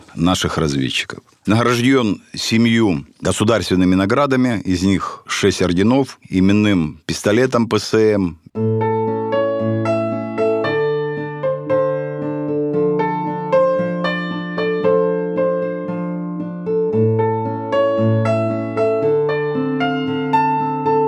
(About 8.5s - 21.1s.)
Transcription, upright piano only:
\new Staff \with { instrumentName = "Upright piano" } { \time 4/4 \key d \minor \tempo 4 = 114 r8 a'4 cis''4 e''4 e''8 | d''4. c''8 c''4. r8 | r8 a'4 c''4 d''4 d''8 | c''4 c''4. r4. |
r8 a'4 cis''4 e''4 e''8 | r8 d''4 f''4 a''4 a''8 | }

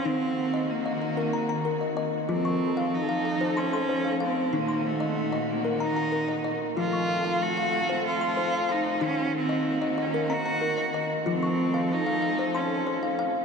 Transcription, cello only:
\new Staff \with { instrumentName = "Cello" } { \time 7/8 \tempo 4 = 94 c'4 bes2 r8 | c'4 ees'4 des'4 c'8 | bes8 a4 bes8 ees'4 r8 | f'4 ges'4 f'4 ees'8 |
des'8 c'4 des'8 ges'4 r8 | c'4 ees'4 des'4 r8 | }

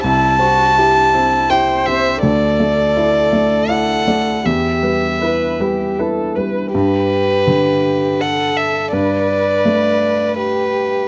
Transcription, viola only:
\new Staff \with { instrumentName = "Viola" } { \time 3/4 \key g \major \tempo 4 = 82 e'8 fis'8 g'8 e'8 c''4 | a'2. | g'4 b'8 g'8 a'8 b'8 | g'2 a'4 |
b'2 g'4 | }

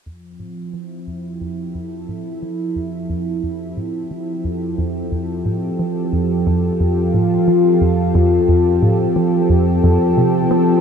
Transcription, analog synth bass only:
\new Staff \with { instrumentName = "Analog synth bass" } { \clef bass \time 4/4 \key f \major \tempo 4 = 89 f,8 a,8 f8 f,8 f,8 f,8 a,8 f8 | f,8 f,8 f,8 a,8 f8 f,8 f,8 f,8 | a,8 f8 f,8 f,8 f,8 a,8 f8 f,8 | f,8 f,8 a,8 f8 f,8 f,8 c8 c'8 | }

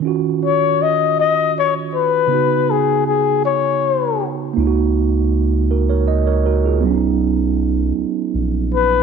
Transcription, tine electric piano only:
\new Staff \with { instrumentName = "Tine electric piano" } { \time 6/8 \key ees \minor \tempo 4. = 53 << { r2. | r2. | r4. <ges' bes'>16 <bes' des''>16 ees''16 <bes' des''>16 <ges' bes'>16 <f' aes'>16~ | <f' aes'>16 r2 r8. | } \\ { <ees des' f' ges'>2. | <des ces' ees' ges'>2. | <bes ees' f' ges'>2. | <fis b cis' d' dis'>2. | } >> }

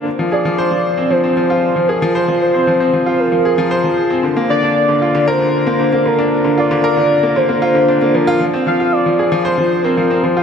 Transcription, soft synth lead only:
\new Staff \with { instrumentName = "Soft synth lead" } { \time 4/4 \key bes \mixolydian \tempo 4 = 115 r8 d''4. c''4. bes'8 | r8 c''4. bes'4. aes'8 | r8 d''4. c''4. bes'8 | r8 d''4. c''4. bes'8 |
r8 f''8 d''4 c''8. bes'8. c''8 | }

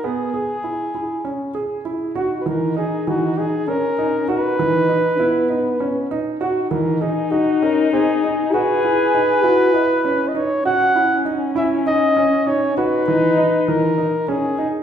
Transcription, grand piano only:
\new Staff \with { instrumentName = "Grand piano" } { \time 7/8 \key cis \dorian \tempo 4 = 99 b8 gis'8 e'8 e'8 cis'8 gis'8 e'8 | fis'8 e8 dis'8 e8 dis'8 cis'8 dis'8 | fis'8 e8 dis'8 e'8 dis'8 cis'8 dis'8 | fis'8 e8 dis'8 dis'8 cis'8 bis8 dis'8 |
fis'8 e'8 dis'8 e'8 dis''8 cis'8 dis'8 | fis'8 e'8 dis'8 e'8 dis'8 cis'8 dis'8 | fis'8 e8 dis'8 e8 dis'8 cis'8 dis'8 | }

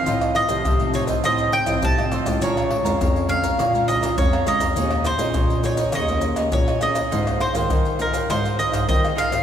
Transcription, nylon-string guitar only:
\new Staff \with { instrumentName = "Nylon-string guitar" } { \time 4/4 \key aes \major \tempo 4 = 102 << { <f c' ees'>8. <f c' ees'>8 <f c' ees'>8. <f c' ees'>8. <f c' ees'>8 <f c' ees'>8 <aes des' f'>16~ | <aes des' f'>8. <aes des' f'>8. <aes des' f'>8 r16 <aes des' f'>8. <aes des' f'>16 r16 <aes des' f'>16 r16 | <bes des' aes'>8 r16 <bes des' aes'>8. <bes des' aes'>8. <bes des' aes'>8. <bes des' aes'>16 r16 <bes des' aes'>16 r16 | <ees' f' c''>8. <ees' f' c''>8. <ees' f' c''>8 r16 <ees' f' c''>8. <ees' f' c''>16 r16 <ees' f' c''>8 | } \\ { a,4 a,4 a,4 a,4 | bes,4 f4 bes,4 f4 | ees4 bes,4 ees4 bes,4 | aes4 ees4 aes4 ees4 | } >> }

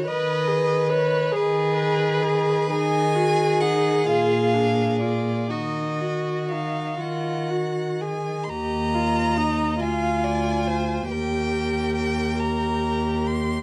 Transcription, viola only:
\new Staff \with { instrumentName = "Viola" } { \time 6/8 \key ees \minor \tempo 4. = 45 ces''8 aes'8 ces''8 aes'8 ces''8 aes'8 | ees'8 ges'8 ees'8 f'8 d'8 f'8 | ees'8 ges'8 ees'8 f'8 ges'8 aes'8 | \key ees \major g'8 f'8 ees'8 f'4. |
g'4. g'4. | }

